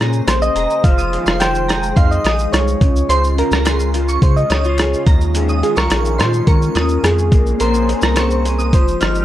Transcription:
Already playing: C#3 A#3 C#4 G#4 C5
0.00 A#2 G#4 A#5, cross-stick, clap
0.13 shaker
0.27 A#1 C5, cross-stick, clap, closed hi-hat, shaker
0.42 D#5, shaker
0.55 E1 G#4 A#5, closed hi-hat, shaker
0.70 shaker
0.84 F1 D#3 F3 G#3 F4 C5 F5, kick, closed hi-hat, shaker
0.98 D#6, shaker
1.13 G#4, closed hi-hat, shaker
1.26 F1 C6, cross-stick, shaker
1.40 C5 G5, cross-stick, clap, closed hi-hat, shaker
1.55 shaker
1.68 G#4 A#5, cross-stick, closed hi-hat, shaker
1.83 shaker
1.96 F2 D#4 F5 C6, kick, closed hi-hat, shaker
2.11 D#5, shaker
2.25 A#1 G#4 D#6, cross-stick, clap, closed hi-hat, shaker
2.39 shaker
2.52 C2 C#5, cross-stick, clap, closed hi-hat, shaker
2.68 shaker
2.81 C#2 C#3 C#4, kick, closed hi-hat, shaker
2.96 shaker
3.09 C#2 C#3 G#4 C5 C6, closed hi-hat, shaker
3.24 shaker
3.38 F4 A#4, closed hi-hat, shaker
3.51 C#2 A#5, cross-stick, shaker
3.66 G#4 C6, cross-stick, clap, closed hi-hat, shaker
3.79 shaker
3.94 F4, closed hi-hat, shaker
4.08 C#6, shaker
4.22 C#3 C5, kick, closed hi-hat, shaker
4.36 D#5, shaker
4.50 C#2 D#4 C#5 D#6, cross-stick, clap, closed hi-hat, shaker
4.64 F4, shaker
4.78 G#4, cross-stick, clap, closed hi-hat, shaker
4.93 shaker
5.06 D#2 D#3 G#3 C#4 A#5, kick, closed hi-hat, shaker
5.21 shaker
5.35 D#3 G#4, closed hi-hat, shaker
5.48 D#6, shaker
5.63 F4 G#4, closed hi-hat, shaker
5.76 C2 A#4 C#6, cross-stick, shaker
5.90 A#1 G#4, cross-stick, clap, closed hi-hat, shaker
6.05 shaker
6.18 A#2 F4 C5 C6, cross-stick, closed hi-hat, shaker
6.33 shaker
6.47 D#3 C#4 A#4 C#6, kick, closed hi-hat, shaker
6.62 shaker
6.75 D#2 F4 D#6, cross-stick, clap, closed hi-hat, shaker
6.89 shaker
7.03 F2 G#4, cross-stick, clap, closed hi-hat, shaker
7.18 shaker
7.31 A#1 A#3 C4 C#4 G#4, kick, closed hi-hat, shaker
7.46 shaker
7.60 A#1 A#3 A#4 C5 C6, closed hi-hat, shaker
7.74 shaker
7.88 G#4, closed hi-hat, shaker
8.02 C2 A#5, cross-stick, shaker
8.16 C5 C#6, cross-stick, clap, closed hi-hat, shaker
8.30 shaker
8.45 G#4, closed hi-hat, shaker
8.59 D#6, shaker
8.72 F1 F3 G#3 D#4 G4 C5, kick, closed hi-hat, shaker
8.88 shaker
9.01 G1 D#4 F6, cross-stick, clap, closed hi-hat, shaker
9.15 shaker

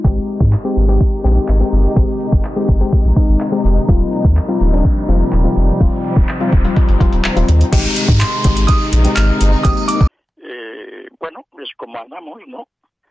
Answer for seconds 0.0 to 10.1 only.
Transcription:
0.04 G#1 C3 D#3 G#3 C4 D#4 G4, kick
0.40 G#2, kick
0.53 clap
0.64 G#3 C4 G4
0.77 G#1
0.88 G#3 C4 G4
1.01 kick
1.24 A#1 G#3 C4 G4
1.48 G#1, clap
1.60 G#3 C4 G4
1.73 G1
1.96 G#1 G#3 C4 G4, kick, closed hi-hat
2.09 closed hi-hat
2.20 closed hi-hat
2.32 G1, kick, closed hi-hat
2.45 clap, closed hi-hat
2.56 G#3 C4 G4, closed hi-hat
2.68 G1, kick, closed hi-hat
2.80 G#3 C4 G4, closed hi-hat
2.92 kick, closed hi-hat
3.04 A#1, closed hi-hat
3.16 G#3 C4 D#4, kick, closed hi-hat
3.29 G#1, closed hi-hat
3.40 clap, closed hi-hat
3.52 G#3 C4 G4, closed hi-hat
3.65 F1, closed hi-hat
3.77 closed hi-hat
3.88 D#1 F3 G3 A#3 C4 F4, kick, closed hi-hat, noise sweep
4.01 closed hi-hat
4.13 closed hi-hat
4.25 D#2, kick, closed hi-hat
4.37 clap, closed hi-hat
4.48 G3 C4 F4, closed hi-hat
4.61 D#1, closed hi-hat
4.72 G3 C4 D4, closed hi-hat
4.85 kick, closed hi-hat
4.97 closed hi-hat
5.08 F1 G3 C4 F4, closed hi-hat
5.21 closed hi-hat
5.32 D#1, clap, closed hi-hat
5.44 G3 C4 F4, closed hi-hat
5.56 F1, closed hi-hat
5.69 closed hi-hat
5.80 D#1 G3 C4 F4, kick, closed hi-hat
5.93 closed hi-hat
6.04 closed hi-hat
6.16 D#1, kick, closed hi-hat
6.29 clap, closed hi-hat
6.40 G3 C4 F4, closed hi-hat
6.52 D#1, kick, closed hi-hat
6.64 G3 C4 F4, closed hi-hat
6.76 kick, closed hi-hat
6.89 G1, closed hi-hat
7.00 F1 G3 C4 F4, kick, closed hi-hat
7.13 D#1, closed hi-hat
7.24 D#1, clap, closed hi-hat
7.36 D#1 G3 C4 F4, closed hi-hat
7.49 D#2, closed hi-hat
7.61 closed hi-hat
7.72 G#1 C3 D#3 G#3 C4 D#4 G4, kick, closed hi-hat, crash, tambourine, downlifter
7.85 tambourine
7.96 closed hi-hat, tambourine
8.08 G#2, kick, tambourine
8.19 C6, clap, closed hi-hat, tambourine
8.44 G#1 G#3 C4 D#4 G4, kick, closed hi-hat, tambourine
8.57 closed hi-hat
8.67 D#6, kick, closed hi-hat, tambourine
8.81 tambourine
8.93 A#1, closed hi-hat
9.04 G#3 C4 D#4 G4, closed hi-hat, tambourine
9.15 G#1 F6, clap, closed hi-hat, tambourine
9.41 G1, closed hi-hat, tambourine
9.52 tambourine
9.63 G#1 G#3 A#3 C4 D#4 G4 D#6, kick, closed hi-hat, tambourine
9.77 tambourine
9.88 D6, closed hi-hat, tambourine
10.01 G1, kick, tambourine

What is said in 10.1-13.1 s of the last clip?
eh, bueno, es como andamos, ¿no?